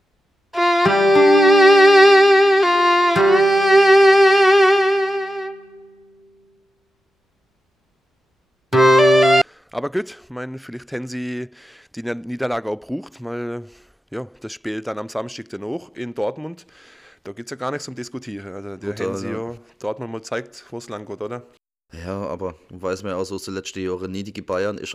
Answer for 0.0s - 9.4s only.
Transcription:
0, 0, Header, 1, 3, 480
1, 0, Start_track
1, 0, Tempo, 500000
1, 9039, End_track
2, 0, Start_track
2, 0, Title_t, "Erhu"
2, 0, Program_c, 0, 110
2, 530, Note_on_c, 0, 65, 64
2, 821, Note_on_c, 0, 67, 78
2, 835, Note_off_c, 0, 65, 0
2, 2520, Note_on_c, 0, 65, 67
2, 2534, Note_off_c, 0, 67, 0
2, 3076, Note_on_c, 0, 66, 81
2, 3090, Note_off_c, 0, 65, 0
2, 3258, Note_off_c, 0, 66, 0
2, 3258, Note_on_c, 0, 67, 81
2, 5207, Note_off_c, 0, 67, 0
2, 8430, Note_on_c, 0, 72, 69
2, 8630, Note_on_c, 0, 74, 65
2, 8645, Note_off_c, 0, 72, 0
2, 8854, Note_on_c, 0, 77, 72
2, 8868, Note_off_c, 0, 74, 0
2, 9039, Note_off_c, 0, 77, 0
2, 9039, End_track
3, 0, Start_track
3, 0, Title_t, "Guzheng"
3, 0, Program_c, 1, 107
3, 819, Note_on_c, 1, 55, 38
3, 1106, Note_on_c, 1, 62, 34
3, 3018, Note_off_c, 1, 55, 0
3, 3030, Note_on_c, 1, 55, 47
3, 3256, Note_off_c, 1, 62, 0
3, 6275, Note_off_c, 1, 55, 0
3, 8377, Note_on_c, 1, 48, 47
3, 9039, Note_off_c, 1, 48, 0
3, 9039, End_track
0, 0, End_of_file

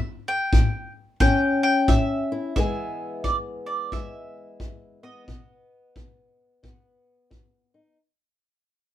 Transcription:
0, 0, Header, 1, 4, 480
1, 0, Start_track
1, 0, Tempo, 678733
1, 1810, Time_signature, 4, 2, 24, 8
1, 6322, End_track
2, 0, Start_track
2, 0, Title_t, "Mandolin"
2, 0, Program_c, 0, 25
2, 199, Note_on_c, 0, 79, 80
2, 646, Note_off_c, 0, 79, 0
2, 851, Note_on_c, 0, 79, 110
2, 1147, Note_off_c, 0, 79, 0
2, 1155, Note_on_c, 0, 79, 101
2, 1333, Note_on_c, 0, 76, 96
2, 1338, Note_off_c, 0, 79, 0
2, 1783, Note_off_c, 0, 76, 0
2, 1811, Note_on_c, 0, 76, 96
2, 2261, Note_off_c, 0, 76, 0
2, 2292, Note_on_c, 0, 74, 93
2, 2372, Note_off_c, 0, 74, 0
2, 2591, Note_on_c, 0, 74, 88
2, 2776, Note_off_c, 0, 74, 0
2, 2779, Note_on_c, 0, 76, 93
2, 3557, Note_off_c, 0, 76, 0
2, 3560, Note_on_c, 0, 75, 83
2, 5149, Note_off_c, 0, 75, 0
2, 6322, End_track
3, 0, Start_track
3, 0, Title_t, "Steel-string acoustic guitar"
3, 0, Program_c, 1, 25
3, 0, Note_on_c, 1, 45, 81
3, 336, Note_off_c, 1, 45, 0
3, 374, Note_on_c, 1, 45, 74
3, 816, Note_off_c, 1, 45, 0
3, 852, Note_on_c, 1, 45, 72
3, 859, Note_on_c, 1, 61, 63
3, 1294, Note_off_c, 1, 45, 0
3, 1335, Note_on_c, 1, 45, 73
3, 1639, Note_on_c, 1, 64, 60
3, 1776, Note_off_c, 1, 45, 0
3, 1792, Note_off_c, 1, 61, 0
3, 1793, Note_off_c, 1, 64, 0
3, 1813, Note_on_c, 1, 40, 78
3, 1818, Note_on_c, 1, 52, 67
3, 1823, Note_on_c, 1, 56, 62
3, 1829, Note_on_c, 1, 59, 68
3, 1831, Note_on_c, 1, 68, 74
3, 2255, Note_off_c, 1, 40, 0
3, 2296, Note_on_c, 1, 40, 77
3, 2736, Note_off_c, 1, 40, 0
3, 2770, Note_off_c, 1, 56, 0
3, 2772, Note_on_c, 1, 40, 72
3, 2778, Note_on_c, 1, 56, 57
3, 3215, Note_off_c, 1, 40, 0
3, 3254, Note_on_c, 1, 40, 74
3, 3555, Note_off_c, 1, 59, 0
3, 3558, Note_on_c, 1, 59, 58
3, 3696, Note_off_c, 1, 40, 0
3, 3718, Note_off_c, 1, 68, 0
3, 3732, Note_on_c, 1, 47, 85
3, 3734, Note_off_c, 1, 52, 0
3, 3734, Note_off_c, 1, 56, 0
3, 4175, Note_off_c, 1, 47, 0
3, 4218, Note_on_c, 1, 47, 68
3, 4658, Note_off_c, 1, 47, 0
3, 4687, Note_off_c, 1, 59, 0
3, 4688, Note_on_c, 1, 47, 68
3, 4696, Note_on_c, 1, 59, 56
3, 5134, Note_off_c, 1, 47, 0
3, 5166, Note_on_c, 1, 47, 70
3, 5475, Note_on_c, 1, 63, 62
3, 5614, Note_off_c, 1, 47, 0
3, 5633, Note_off_c, 1, 59, 0
3, 5633, Note_off_c, 1, 63, 0
3, 6322, End_track
4, 0, Start_track
4, 0, Title_t, "Drums"
4, 372, Note_on_c, 9, 36, 71
4, 443, Note_off_c, 9, 36, 0
4, 851, Note_on_c, 9, 36, 68
4, 922, Note_off_c, 9, 36, 0
4, 1330, Note_on_c, 9, 36, 73
4, 1401, Note_off_c, 9, 36, 0
4, 1811, Note_on_c, 9, 36, 72
4, 1882, Note_off_c, 9, 36, 0
4, 2292, Note_on_c, 9, 36, 68
4, 2363, Note_off_c, 9, 36, 0
4, 2773, Note_on_c, 9, 36, 67
4, 2844, Note_off_c, 9, 36, 0
4, 3252, Note_on_c, 9, 36, 72
4, 3323, Note_off_c, 9, 36, 0
4, 3733, Note_on_c, 9, 36, 66
4, 3804, Note_off_c, 9, 36, 0
4, 4213, Note_on_c, 9, 36, 67
4, 4284, Note_off_c, 9, 36, 0
4, 4693, Note_on_c, 9, 36, 66
4, 4764, Note_off_c, 9, 36, 0
4, 5172, Note_on_c, 9, 36, 72
4, 5242, Note_off_c, 9, 36, 0
4, 6322, End_track
0, 0, End_of_file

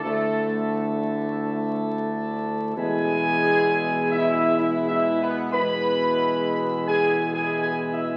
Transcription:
0, 0, Header, 1, 6, 480
1, 0, Start_track
1, 0, Tempo, 909091
1, 23, Time_signature, 3, 2, 24, 8
1, 4311, End_track
2, 0, Start_track
2, 0, Title_t, "Trumpet section"
2, 0, Program_c, 0, 61
2, 20, Note_on_c, 0, 69, 95
2, 484, Note_off_c, 0, 69, 0
2, 1465, Note_on_c, 0, 80, 126
2, 2159, Note_off_c, 0, 80, 0
2, 2170, Note_on_c, 0, 76, 107
2, 2398, Note_off_c, 0, 76, 0
2, 2415, Note_on_c, 0, 76, 93
2, 2489, Note_off_c, 0, 76, 0
2, 2575, Note_on_c, 0, 76, 98
2, 2733, Note_off_c, 0, 76, 0
2, 2749, Note_on_c, 0, 71, 91
2, 2823, Note_off_c, 0, 71, 0
2, 2918, Note_on_c, 0, 83, 119
2, 3610, Note_off_c, 0, 83, 0
2, 3631, Note_on_c, 0, 80, 108
2, 3851, Note_off_c, 0, 80, 0
2, 3872, Note_on_c, 0, 80, 98
2, 4016, Note_off_c, 0, 80, 0
2, 4024, Note_on_c, 0, 80, 98
2, 4095, Note_off_c, 0, 80, 0
2, 4187, Note_on_c, 0, 76, 84
2, 4258, Note_off_c, 0, 76, 0
2, 4311, End_track
3, 0, Start_track
3, 0, Title_t, "French horn section"
3, 0, Program_c, 1, 60
3, 22, Note_on_c, 1, 57, 118
3, 485, Note_off_c, 1, 57, 0
3, 1463, Note_on_c, 1, 68, 127
3, 2158, Note_off_c, 1, 68, 0
3, 2182, Note_on_c, 1, 64, 121
3, 2404, Note_off_c, 1, 64, 0
3, 2419, Note_on_c, 1, 64, 120
3, 2571, Note_off_c, 1, 64, 0
3, 2588, Note_on_c, 1, 64, 119
3, 2740, Note_off_c, 1, 64, 0
3, 2752, Note_on_c, 1, 59, 115
3, 2903, Note_off_c, 1, 59, 0
3, 2918, Note_on_c, 1, 71, 127
3, 3610, Note_off_c, 1, 71, 0
3, 3629, Note_on_c, 1, 68, 114
3, 3851, Note_off_c, 1, 68, 0
3, 3874, Note_on_c, 1, 68, 115
3, 4017, Note_off_c, 1, 68, 0
3, 4023, Note_on_c, 1, 68, 109
3, 4095, Note_off_c, 1, 68, 0
3, 4180, Note_on_c, 1, 64, 104
3, 4252, Note_off_c, 1, 64, 0
3, 4311, End_track
4, 0, Start_track
4, 0, Title_t, "Pipe organ"
4, 0, Program_c, 2, 19
4, 15, Note_on_c, 2, 50, 78
4, 17, Note_on_c, 2, 57, 76
4, 17, Note_on_c, 2, 64, 77
4, 18, Note_on_c, 2, 69, 74
4, 1441, Note_off_c, 2, 50, 0
4, 1442, Note_off_c, 2, 57, 0
4, 1442, Note_off_c, 2, 64, 0
4, 1443, Note_off_c, 2, 69, 0
4, 1464, Note_on_c, 2, 56, 78
4, 1465, Note_on_c, 2, 71, 83
4, 1466, Note_on_c, 2, 47, 80
4, 1466, Note_on_c, 2, 64, 79
4, 2892, Note_off_c, 2, 64, 0
4, 2901, Note_off_c, 2, 47, 0
4, 2902, Note_off_c, 2, 56, 0
4, 2904, Note_off_c, 2, 71, 0
4, 2912, Note_on_c, 2, 47, 75
4, 2912, Note_on_c, 2, 56, 78
4, 2913, Note_on_c, 2, 64, 72
4, 2914, Note_on_c, 2, 71, 74
4, 4311, Note_off_c, 2, 47, 0
4, 4311, Note_off_c, 2, 56, 0
4, 4311, Note_off_c, 2, 64, 0
4, 4311, Note_off_c, 2, 71, 0
4, 4311, End_track
5, 0, Start_track
5, 0, Title_t, "Trombone section"
5, 0, Program_c, 3, 61
5, 16, Note_on_c, 3, 57, 94
5, 18, Note_on_c, 3, 50, 84
5, 1370, Note_off_c, 3, 50, 0
5, 1370, Note_off_c, 3, 57, 0
5, 1460, Note_on_c, 3, 56, 95
5, 1466, Note_on_c, 3, 47, 92
5, 2889, Note_off_c, 3, 56, 0
5, 2892, Note_off_c, 3, 47, 0
5, 2912, Note_on_c, 3, 47, 88
5, 2914, Note_on_c, 3, 56, 88
5, 4311, Note_off_c, 3, 47, 0
5, 4311, Note_off_c, 3, 56, 0
5, 4311, End_track
6, 0, Start_track
6, 0, Title_t, "Tuba"
6, 0, Program_c, 4, 58
6, 23, Note_on_c, 4, 38, 94
6, 1445, Note_off_c, 4, 38, 0
6, 1464, Note_on_c, 4, 40, 106
6, 2742, Note_off_c, 4, 40, 0
6, 2912, Note_on_c, 4, 40, 92
6, 4311, Note_off_c, 4, 40, 0
6, 4311, End_track
0, 0, End_of_file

